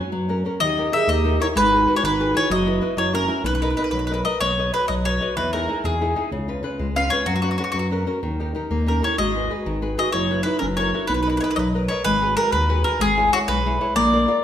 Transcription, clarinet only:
0.61 G4
0.94 G#4
1.10 G4
1.42 E4
1.59 D#4
1.97 E4
2.06 D#4
2.37 E4
2.52 F#4
2.99 E4
3.14 C#4
3.45 D#4
8.88 C#4
9.03 E4
9.19 F#4
9.99 F#4
10.13 E4
10.45 D#4
10.60 C#4
10.76 E4
11.08 D#4

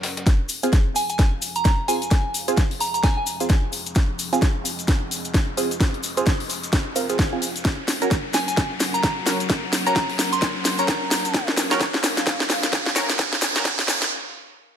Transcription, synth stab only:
0.63 C4 F4 G#4
1.88 C4 F4 G#4
2.48 C4 F4 G#4
3.40 C4 F4 G#4
4.33 C4 F4 G#4
5.57 C4 F4 G#4
6.17 C4 F4 G#4
6.96 C4 F4 A#4
7.10 C4 F4 G#4
7.33 C4 F4 G#4
8.02 C#4 F#4 A#4
9.27 C#4 F#4 A#4
9.86 C#4 F#4 A#4
10.79 C#4 F#4 A#4
11.71 C#4 F#4 A#4
12.96 C#4 F#4 A#4
13.56 C#4 F#4 A#4

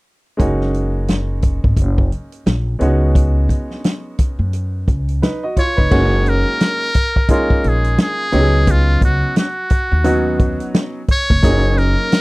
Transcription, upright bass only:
0.40 F#1
1.64 G#1
1.76 F#1
2.46 A#1
2.81 C#2
4.39 F#2
4.88 C#2
5.78 F1
5.92 F#1
7.65 A#1
8.33 C#2
9.01 C#2
9.92 D#2
11.30 F1
11.43 F#1

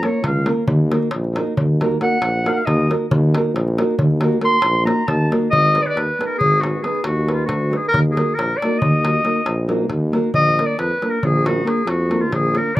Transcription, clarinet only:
0.05 C#5
0.26 F5
2.02 F#5
2.47 F5 F#5
2.56 F5
2.66 D#5
4.45 C6
4.85 A#5
5.08 A5
5.51 D#5
5.82 B4 D5
5.89 D5
5.96 B4
6.26 A#4
6.38 G#4
6.58 F#4 G#4
6.82 G#4
7.04 F#4
7.34 F4
7.46 F#4
7.76 G#4
7.89 A#4
8.11 G#4
8.35 A#4
8.57 D5
8.79 D#5
10.35 D#5
10.66 D5
10.79 B4
11.10 A#4
11.25 G#4
11.46 F#4
11.68 G#4
11.88 F#4
12.21 F4
12.34 G#4
12.57 A#4
12.75 D5

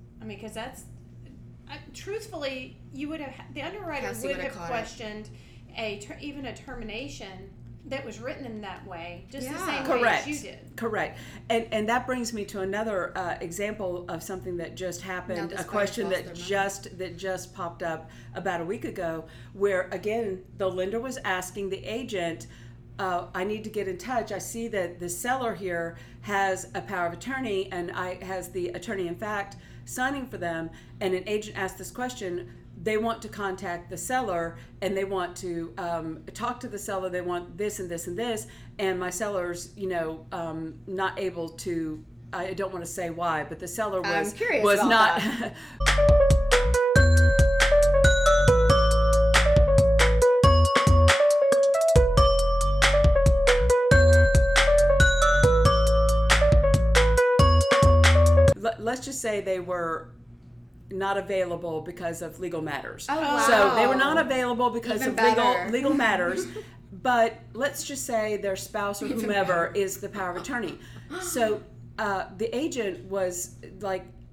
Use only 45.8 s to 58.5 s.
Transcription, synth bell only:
46.96 G6
48.04 F#6
48.26 E6
48.70 D6
50.44 C#6
52.17 D6
53.91 G6
55.00 F#6
55.22 E6
55.65 D6
57.39 C#6

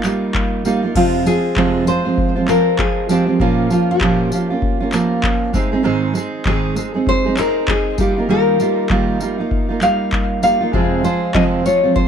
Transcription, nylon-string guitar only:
0.97 F4
1.27 G#4
1.88 C5
2.49 A#4
2.79 G#4
3.11 G4
3.41 F4
3.72 F4
3.91 G4
6.47 G#4
7.09 C5
7.39 A#4
7.70 G#4
8.00 G4
8.30 A#4
8.92 G#4
9.83 F5
10.43 F5
11.04 C5
11.35 D#5
11.66 C#5
11.96 C5

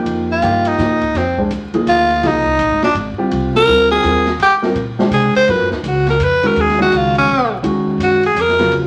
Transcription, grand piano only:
Already playing: F3 A#3 D#4 G4
0.42 F3 A#3 D#4 G4
0.78 F3 A#3 D#4 G4
1.38 G#3 D4 G4 C5
1.74 F3 A#3 D#4 G#4
2.23 F3 A#3 D#4 G#4
3.18 G3 C4 F4 G4
3.67 G3 C4 F4 A#4
4.03 G3 C4 F4 A#4
4.62 G3 C4 F4 A#4
4.99 G#3 D4 G4 C5
5.48 F#3 B3 F4 A#4
6.43 D#3 G#3 C#4 F#4
6.78 D#3 G#3 C#4 F#4
7.63 D#3 G#3 C#4 F#4
8.59 C#3 F#3 B3 F4

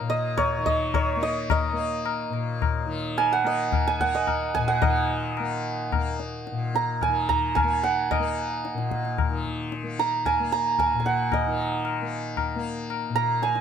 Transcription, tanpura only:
Already playing: D#3 A#3
0.00 A#2
0.58 D#3
1.16 A#3
1.73 A#3
2.30 A#2
2.86 D#3
3.44 A#3
4.01 A#3
4.57 A#2
4.83 D#3
5.39 A#3
5.95 A#3
6.52 A#2
7.08 D#3
7.64 A#3
8.19 A#3
8.74 A#2
9.29 D#3
9.83 A#3
10.40 A#3
10.93 A#2
11.46 D#3
12.02 A#3
12.56 A#3
13.10 A#2

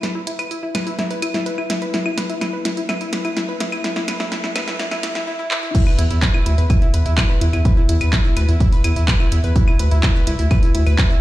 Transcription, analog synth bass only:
5.98 E2
6.10 E2
6.46 D2
6.58 E2
6.94 E2
7.06 E2
7.41 E2
7.53 E2
7.89 E2
8.01 E2
8.37 D2
8.49 E2
8.84 E2
8.96 E2
9.32 E2
9.44 E2
9.80 D2
9.92 D2
10.27 C2
10.39 D2
10.75 D2
10.87 D2

